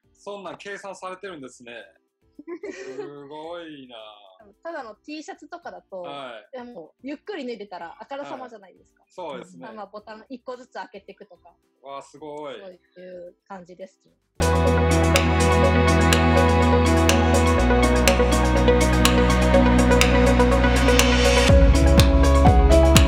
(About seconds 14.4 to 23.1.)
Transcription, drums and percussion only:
14.42 closed hi-hat
14.55 closed hi-hat
14.66 closed hi-hat
14.91 closed hi-hat
15.03 closed hi-hat
15.15 finger snap, closed hi-hat
15.40 closed hi-hat
15.51 closed hi-hat
15.64 closed hi-hat
15.88 closed hi-hat
16.00 closed hi-hat
16.12 finger snap, closed hi-hat
16.37 closed hi-hat
16.49 closed hi-hat
16.62 closed hi-hat
16.86 closed hi-hat
16.96 closed hi-hat
17.09 finger snap, closed hi-hat
17.34 closed hi-hat
17.46 closed hi-hat
17.59 closed hi-hat
17.83 closed hi-hat
17.95 closed hi-hat
18.08 finger snap, closed hi-hat
18.32 closed hi-hat
18.44 closed hi-hat
18.56 closed hi-hat
18.80 closed hi-hat
18.92 closed hi-hat
19.05 finger snap, closed hi-hat
19.30 closed hi-hat
19.41 closed hi-hat
19.53 closed hi-hat
19.78 closed hi-hat
19.91 closed hi-hat
20.01 finger snap, closed hi-hat
20.26 closed hi-hat
20.39 closed hi-hat
20.51 closed hi-hat
20.76 closed hi-hat
20.88 closed hi-hat
20.99 finger snap, closed hi-hat
21.24 closed hi-hat
21.37 closed hi-hat
21.49 kick, closed hi-hat
21.75 closed hi-hat
21.87 closed hi-hat
21.98 finger snap, kick, closed hi-hat
22.24 closed hi-hat
22.35 closed hi-hat
22.47 kick, closed hi-hat
22.71 closed hi-hat
22.85 closed hi-hat
22.95 finger snap, kick, closed hi-hat

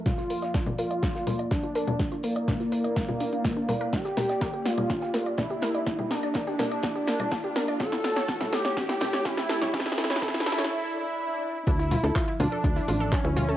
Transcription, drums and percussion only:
0.06 kick, snare, closed hi-hat, low conga
0.18 snare, closed hi-hat
0.30 closed hi-hat, open hi-hat
0.42 snare, closed hi-hat
0.54 kick, snare, closed hi-hat
0.66 closed hi-hat, low conga
0.78 closed hi-hat, open hi-hat
0.91 closed hi-hat
1.03 kick, snare, closed hi-hat
1.15 snare, closed hi-hat
1.27 snare, closed hi-hat, open hi-hat, low conga
1.39 closed hi-hat
1.51 kick, snare, closed hi-hat
1.63 closed hi-hat
1.75 closed hi-hat, open hi-hat
1.87 closed hi-hat, low conga
1.99 kick, snare, closed hi-hat
2.11 closed hi-hat
2.23 closed hi-hat, open hi-hat
2.36 closed hi-hat
2.48 kick, snare, closed hi-hat, low conga
2.60 snare, closed hi-hat
2.72 closed hi-hat, open hi-hat
2.84 closed hi-hat
2.96 kick, snare, closed hi-hat
3.08 closed hi-hat, low conga
3.20 closed hi-hat, open hi-hat
3.33 closed hi-hat
3.44 kick, snare, closed hi-hat
3.57 closed hi-hat
3.69 closed hi-hat, open hi-hat, low conga
3.81 closed hi-hat
3.93 kick, snare, closed hi-hat
4.05 snare, closed hi-hat
4.17 snare, closed hi-hat, open hi-hat, low conga
4.29 snare, closed hi-hat
4.41 kick, snare, closed hi-hat
4.53 closed hi-hat
4.65 snare, closed hi-hat, open hi-hat
4.78 closed hi-hat, low conga
4.90 kick, snare, closed hi-hat
5.01 snare, closed hi-hat
5.14 snare, closed hi-hat, open hi-hat
5.26 closed hi-hat
5.38 kick, snare, closed hi-hat, low conga
5.50 closed hi-hat
5.62 snare, closed hi-hat, open hi-hat
5.75 closed hi-hat
5.87 kick, snare, closed hi-hat
5.99 closed hi-hat, low conga
6.11 snare, closed hi-hat, open hi-hat
6.23 closed hi-hat
6.34 kick, snare, closed hi-hat
6.47 snare, closed hi-hat
6.59 snare, closed hi-hat, open hi-hat, low conga
6.71 closed hi-hat
6.83 kick, snare, closed hi-hat
6.96 closed hi-hat
7.07 snare, closed hi-hat, open hi-hat
7.20 closed hi-hat, low conga
7.31 kick, snare, closed hi-hat
7.44 closed hi-hat
7.56 snare, closed hi-hat, open hi-hat
7.68 closed hi-hat
7.80 kick, snare, closed hi-hat, low conga
7.92 snare, closed hi-hat
8.04 snare, closed hi-hat, open hi-hat
8.16 snare, closed hi-hat
8.28 kick, snare, closed hi-hat
8.41 snare, closed hi-hat, low conga
8.53 snare, closed hi-hat, open hi-hat
8.65 snare, closed hi-hat
8.77 kick, snare, closed hi-hat
8.89 snare, closed hi-hat
9.00 snare, closed hi-hat, open hi-hat, low conga
9.13 snare, closed hi-hat
9.25 kick, snare, closed hi-hat
9.37 snare, closed hi-hat
9.49 snare, closed hi-hat, open hi-hat
9.62 snare, closed hi-hat, low conga
9.74 kick, snare, closed hi-hat
9.80 snare
9.86 snare, closed hi-hat, open hi-hat
9.92 snare
9.98 snare, closed hi-hat, open hi-hat
10.04 snare
10.10 snare, closed hi-hat
10.16 snare
10.22 kick, snare, closed hi-hat, low conga
10.28 snare
10.34 snare, closed hi-hat
10.40 snare
10.46 snare, closed hi-hat, open hi-hat
10.52 snare
10.58 snare, closed hi-hat
10.64 snare
11.67 kick, closed hi-hat
11.80 snare
11.91 closed hi-hat, open hi-hat, low conga
12.04 snare, closed hi-hat
12.15 kick, snare, clap, closed hi-hat
12.40 closed hi-hat, open hi-hat, low conga
12.52 closed hi-hat
12.64 kick, closed hi-hat
12.77 snare
12.88 snare, closed hi-hat, open hi-hat
13.00 closed hi-hat
13.12 kick, snare, clap, closed hi-hat
13.36 closed hi-hat, open hi-hat, low conga
13.49 closed hi-hat

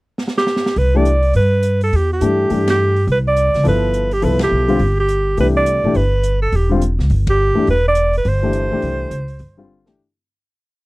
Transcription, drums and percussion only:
0.18 snare
0.28 snare
0.37 snare
0.47 snare
0.56 snare
0.66 snare
0.76 open hi-hat
1.05 closed hi-hat
1.23 open hi-hat
1.33 open hi-hat
1.63 closed hi-hat
1.81 open hi-hat
1.93 open hi-hat
2.21 closed hi-hat
2.50 open hi-hat
2.68 snare, ride
2.96 open hi-hat
3.08 open hi-hat
3.36 closed hi-hat
3.54 snare, open hi-hat
3.65 open hi-hat
3.94 closed hi-hat
4.11 open hi-hat
4.22 open hi-hat
4.39 snare, ride
4.68 open hi-hat
4.79 open hi-hat
5.09 closed hi-hat
5.37 open hi-hat
5.66 closed hi-hat
5.95 open hi-hat
6.24 closed hi-hat
6.52 open hi-hat
6.82 closed hi-hat
6.99 snare
7.10 open hi-hat
7.27 kick, ride
7.67 open hi-hat
7.95 closed hi-hat
8.13 open hi-hat
8.25 open hi-hat
8.53 closed hi-hat
8.82 open hi-hat
9.11 closed hi-hat
9.28 open hi-hat
9.39 open hi-hat
9.86 snare

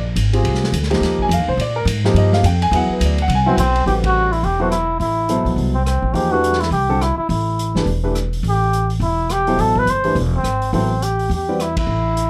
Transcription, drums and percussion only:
0.16 hi-hat pedal, ride
0.33 ride
0.45 ride
0.55 snare
0.64 snare
0.74 hi-hat pedal, ride
0.83 snare
0.91 snare, ride
1.03 snare, ride
1.19 kick
1.31 hi-hat pedal, ride
1.60 ride
1.87 hi-hat pedal, ride
2.05 snare
2.16 ride
2.33 snare
2.44 hi-hat pedal, ride
2.62 ride
2.73 ride
3.01 hi-hat pedal, ride
3.18 ride
3.30 ride
3.58 hi-hat pedal, ride
3.76 ride
3.87 open hi-hat
4.04 kick, ride
4.33 open hi-hat
4.44 open hi-hat
4.72 cross-stick, closed hi-hat
5.01 open hi-hat
5.29 closed hi-hat
5.46 open hi-hat
5.58 open hi-hat
5.86 cross-stick, closed hi-hat
6.15 open hi-hat
6.44 closed hi-hat
6.53 snare
6.60 snare, open hi-hat
6.72 open hi-hat
7.01 cross-stick, closed hi-hat
7.30 open hi-hat
7.59 closed hi-hat
7.76 snare
7.87 open hi-hat
8.15 cross-stick, closed hi-hat
8.33 open hi-hat
8.44 open hi-hat
8.73 closed hi-hat
8.90 open hi-hat
9.01 open hi-hat
9.30 cross-stick, closed hi-hat
9.47 open hi-hat
9.59 open hi-hat
9.76 kick
9.87 closed hi-hat
10.04 open hi-hat
10.16 open hi-hat
10.44 cross-stick, closed hi-hat
10.62 open hi-hat
10.74 open hi-hat
11.02 closed hi-hat
11.19 open hi-hat
11.31 open hi-hat
11.60 cross-stick, closed hi-hat
11.77 kick, ride
12.17 closed hi-hat

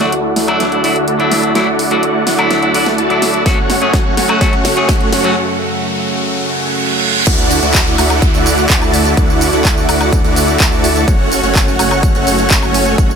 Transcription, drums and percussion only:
0.01 snare, closed hi-hat
0.12 closed hi-hat
0.36 snare, open hi-hat
0.48 closed hi-hat, high woodblock
0.60 snare, closed hi-hat
0.72 closed hi-hat
0.84 open hi-hat
0.96 closed hi-hat
1.08 closed hi-hat
1.20 closed hi-hat
1.32 snare, open hi-hat
1.43 closed hi-hat
1.55 snare, closed hi-hat
1.79 open hi-hat
1.91 closed hi-hat
2.03 closed hi-hat
2.27 snare, open hi-hat
2.39 closed hi-hat, high woodblock
2.51 snare, closed hi-hat
2.63 closed hi-hat
2.74 open hi-hat
2.86 snare, closed hi-hat
2.98 closed hi-hat
3.10 closed hi-hat
3.22 snare, open hi-hat
3.34 closed hi-hat
3.46 kick, snare, closed hi-hat
3.70 snare, open hi-hat
3.82 closed hi-hat
3.93 kick, snare, closed hi-hat
4.17 snare, open hi-hat
4.29 closed hi-hat, high woodblock
4.41 kick, snare, closed hi-hat
4.53 closed hi-hat
4.65 snare, open hi-hat
4.77 closed hi-hat
4.89 kick, snare, closed hi-hat
5.01 closed hi-hat
5.12 snare, open hi-hat
5.24 closed hi-hat
7.27 kick, closed hi-hat, crash, tambourine
7.51 open hi-hat, tambourine
7.63 closed hi-hat, tambourine
7.74 kick, clap, closed hi-hat, tambourine
7.87 tambourine
7.98 open hi-hat, tambourine, high woodblock
8.10 closed hi-hat, tambourine, high woodblock
8.22 kick, closed hi-hat, tambourine
8.34 closed hi-hat, tambourine
8.46 open hi-hat, tambourine
8.58 closed hi-hat, tambourine
8.70 kick, clap, closed hi-hat, tambourine
8.82 closed hi-hat, tambourine, high woodblock
8.94 open hi-hat, tambourine
9.05 closed hi-hat, tambourine
9.17 kick, closed hi-hat, tambourine
9.30 tambourine
9.41 open hi-hat, tambourine
9.53 closed hi-hat, tambourine
9.65 kick, clap, closed hi-hat, tambourine
9.78 tambourine
9.89 open hi-hat, tambourine, high woodblock
10.01 closed hi-hat, tambourine, high woodblock
10.13 kick, closed hi-hat, tambourine
10.24 closed hi-hat, tambourine
10.36 open hi-hat, tambourine
10.48 closed hi-hat, tambourine
10.60 kick, clap, closed hi-hat, tambourine
10.72 closed hi-hat, tambourine
10.84 open hi-hat, tambourine
10.96 closed hi-hat, tambourine
11.08 kick, closed hi-hat, tambourine
11.32 open hi-hat, tambourine
11.44 closed hi-hat, tambourine
11.55 kick, clap, closed hi-hat, tambourine
11.68 tambourine
11.79 open hi-hat, tambourine, high woodblock
11.91 closed hi-hat, tambourine, high woodblock
12.03 kick, closed hi-hat, tambourine
12.15 closed hi-hat, tambourine
12.27 open hi-hat, tambourine
12.39 closed hi-hat, tambourine
12.51 kick, clap, closed hi-hat, tambourine
12.63 closed hi-hat, tambourine, high woodblock
12.74 open hi-hat, tambourine
12.86 closed hi-hat, tambourine
12.98 kick, closed hi-hat, tambourine
13.11 tambourine

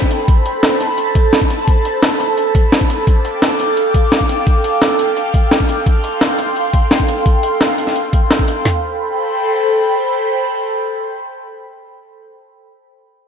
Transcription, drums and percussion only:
0.02 kick
0.11 closed hi-hat
0.28 kick, closed hi-hat
0.46 closed hi-hat
0.63 snare, closed hi-hat
0.80 closed hi-hat
0.98 closed hi-hat
1.15 kick, closed hi-hat
1.33 snare, closed hi-hat
1.42 kick
1.50 closed hi-hat
1.68 kick, closed hi-hat
1.85 closed hi-hat
2.03 snare, closed hi-hat
2.20 closed hi-hat
2.38 closed hi-hat
2.55 kick, closed hi-hat
2.72 snare, closed hi-hat
2.81 kick
2.90 closed hi-hat
3.07 kick, closed hi-hat
3.25 closed hi-hat
3.42 snare, closed hi-hat
3.60 closed hi-hat
3.77 closed hi-hat
3.94 kick, closed hi-hat
4.12 snare, closed hi-hat
4.21 kick
4.29 closed hi-hat
4.47 kick, closed hi-hat
4.64 closed hi-hat
4.82 snare, closed hi-hat
4.99 closed hi-hat
5.17 closed hi-hat
5.34 kick, closed hi-hat
5.51 snare, closed hi-hat
5.60 kick
5.69 closed hi-hat
5.86 kick, closed hi-hat
6.04 closed hi-hat
6.21 snare, closed hi-hat
6.39 closed hi-hat
6.56 closed hi-hat
6.74 kick, closed hi-hat
6.91 snare, closed hi-hat
7.00 kick
7.08 closed hi-hat
7.26 kick, closed hi-hat
7.43 closed hi-hat
7.61 snare, closed hi-hat
7.78 closed hi-hat
7.87 snare
7.96 closed hi-hat
8.13 kick, closed hi-hat
8.31 snare, closed hi-hat
8.39 kick
8.48 closed hi-hat
8.65 snare, floor tom

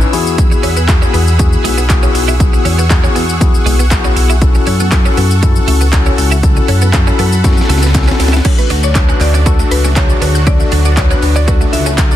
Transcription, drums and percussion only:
0.01 shaker
0.13 open hi-hat, shaker
0.27 shaker
0.38 kick, closed hi-hat, shaker
0.52 shaker
0.63 open hi-hat, shaker
0.77 shaker
0.89 kick, clap, closed hi-hat, shaker
1.02 shaker
1.14 open hi-hat, shaker
1.28 shaker
1.39 kick, closed hi-hat, shaker
1.53 shaker
1.65 open hi-hat, shaker
1.78 shaker
1.90 kick, clap, closed hi-hat, shaker
2.03 shaker
2.15 open hi-hat, shaker
2.29 shaker
2.40 kick, closed hi-hat, shaker
2.54 shaker
2.65 open hi-hat, shaker
2.79 shaker
2.90 kick, clap, closed hi-hat, shaker
3.04 shaker
3.16 open hi-hat, shaker
3.29 shaker
3.41 kick, closed hi-hat, shaker
3.54 shaker
3.67 open hi-hat, shaker
3.80 shaker
3.91 kick, clap, closed hi-hat, shaker
4.04 shaker
4.17 open hi-hat, shaker
4.30 shaker
4.42 kick, closed hi-hat, shaker
4.55 shaker
4.67 open hi-hat, shaker
4.80 shaker
4.92 kick, clap, closed hi-hat, shaker
5.06 shaker
5.17 open hi-hat, shaker
5.31 shaker
5.43 kick, closed hi-hat, shaker
5.56 shaker
5.68 open hi-hat, shaker
5.81 shaker
5.93 kick, clap, closed hi-hat, shaker
6.06 shaker
6.18 open hi-hat, shaker
6.32 shaker
6.43 kick, closed hi-hat, shaker
6.57 shaker
6.68 open hi-hat, shaker
6.82 shaker
6.93 kick, clap, closed hi-hat, shaker
7.07 shaker
7.19 open hi-hat, shaker
7.33 shaker
7.44 kick, snare, closed hi-hat, shaker
7.52 snare
7.57 snare, shaker
7.69 snare, open hi-hat, shaker
7.78 snare
7.83 snare, shaker
7.95 kick, snare, clap, closed hi-hat, shaker
8.03 snare
8.08 snare, shaker
8.20 snare, open hi-hat, shaker
8.28 snare
8.33 snare, shaker
8.45 kick, closed hi-hat, crash, shaker
8.58 shaker
8.70 open hi-hat, shaker
8.83 shaker
8.95 kick, clap, closed hi-hat, shaker
9.09 shaker
9.21 clap, open hi-hat, shaker
9.34 shaker
9.46 kick, closed hi-hat, shaker
9.59 shaker
9.71 open hi-hat, shaker
9.85 shaker
9.96 kick, clap, closed hi-hat, shaker
10.10 shaker
10.22 open hi-hat, shaker
10.35 shaker
10.47 kick, closed hi-hat, shaker
10.60 shaker
10.72 open hi-hat, shaker
10.85 shaker
10.97 kick, clap, closed hi-hat, shaker
11.11 shaker
11.22 open hi-hat, shaker
11.36 shaker
11.48 kick, closed hi-hat, shaker
11.61 shaker
11.73 open hi-hat, shaker
11.86 shaker
11.98 kick, clap, closed hi-hat, shaker
12.11 shaker

